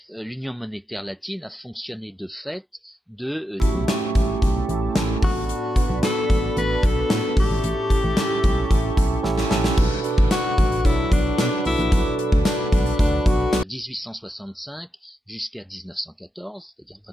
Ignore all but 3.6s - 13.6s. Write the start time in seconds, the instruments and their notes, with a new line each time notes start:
Already playing: tine electric piano A2 A3 C#4 E4 G4, alto saxophone E4, analog synth pad G4 E5 A5 C#6
3.61 tine electric piano A3 C#4 E4 F#4, kick, closed hi-hat
3.75 fm bass B1
3.88 tine electric piano A3 C#4 E4 G4, snare, closed hi-hat
4.15 fm bass A1, tine electric piano A3 C#4 E4 G4, kick, closed hi-hat
4.42 fm bass B1, tine electric piano A3 C#4 E4 G4, kick, closed hi-hat
4.69 fm bass A1, tine electric piano A3 C#4 E4 G4, closed hi-hat
4.96 fm bass A1, tine electric piano A3 C#4 E4 A4, snare, closed hi-hat
5.22 fm bass A1, tine electric piano A2 D4, analog synth pad F#4 D5 B5, alto saxophone F#4, kick, open hi-hat
5.49 closed hi-hat
5.76 tine electric piano B3 D4 F#4 B4, kick, closed hi-hat
5.90 fm bass B1
6.02 tine electric piano B3 D4 F#4 A4, alto saxophone A4, snare, closed hi-hat
6.30 fm bass A1, tine electric piano B3 D4 F#4 A4, kick, closed hi-hat
6.56 fm bass A1, tine electric piano B3 D4 F#4 B4, alto saxophone B4, closed hi-hat
6.83 fm bass B1, tine electric piano B3 D4 F#4 A4, alto saxophone A4, kick, closed hi-hat
7.10 fm bass A2, tine electric piano B3 D4 F#4 B4, snare, closed hi-hat
7.36 fm bass A1, tine electric piano A2 C#4 E4 G4 A4, analog synth pad G4 E5 C#6, alto saxophone G4, kick, open hi-hat
7.50 fm bass G#1
7.64 fm bass A1, closed hi-hat
7.89 tine electric piano C#4 E4 G4 A4, kick, closed hi-hat
8.04 fm bass A1
8.16 tine electric piano C#4 E4 G4 A4, snare, closed hi-hat
8.43 fm bass B1, tine electric piano C#4 E4 G4 A4, kick, closed hi-hat
8.70 fm bass A1, tine electric piano C#4 E4 G4 A4, kick, closed hi-hat
8.96 fm bass B1, tine electric piano C#4 E4 G4 A4, kick, closed hi-hat
9.23 fm bass A1, tine electric piano C#4 E4 G4 A4, snare
9.38 snare
9.50 fm bass A#1, tine electric piano C#4 E4 G4 A4, snare
9.64 snare
9.77 fm bass B1, tine electric piano B2 D4 F#4 A4 B4, analog synth pad A4 F#5 B5 D6, kick, crash
10.04 tine electric piano D4 F#4 A4 B4, closed hi-hat
10.18 fm bass A1, kick
10.31 tine electric piano D4 F#4 D5, alto saxophone F#4, snare, closed hi-hat, tambourine
10.58 fm bass A1, tine electric piano D4 F#4 A4 B4, kick, closed hi-hat
10.72 closed hi-hat
10.85 fm bass B1, analog polysynth F#3 D4 A4, tine electric piano D4 F#4 A4 C#5, alto saxophone E4, kick, closed hi-hat
11.12 fm bass B1, tine electric piano D4 F#4 A4 B4, alto saxophone D4, kick, closed hi-hat
11.38 fm bass B2, tine electric piano D4 F#4 A4 B4, alto saxophone D4, snare, closed hi-hat, tambourine
11.65 fm bass B1, tine electric piano D4 F#4 A4 D5, alto saxophone E4, open hi-hat
11.79 fm bass A#1, closed hi-hat
11.92 fm bass B1, tine electric piano B2 D4 F#4 A4 B4, kick, closed hi-hat
12.18 tine electric piano D4 F#4 A4 B4, closed hi-hat
12.32 fm bass D2, kick
12.45 tine electric piano D4 F#4 A4 B4, alto saxophone D4, snare, closed hi-hat, tambourine
12.72 fm bass B1, tine electric piano D4 F#4 A4 B4, alto saxophone D4, kick, closed hi-hat
12.86 closed hi-hat
12.99 fm bass D2, tine electric piano D4 F#4 A4 B4, alto saxophone D4, kick, closed hi-hat
13.26 fm bass B1, tine electric piano D4 F#4 A4 D5, alto saxophone F#4, kick, closed hi-hat
13.52 fm bass B1, tine electric piano D4 F#4 A4 B4, snare, closed hi-hat, tambourine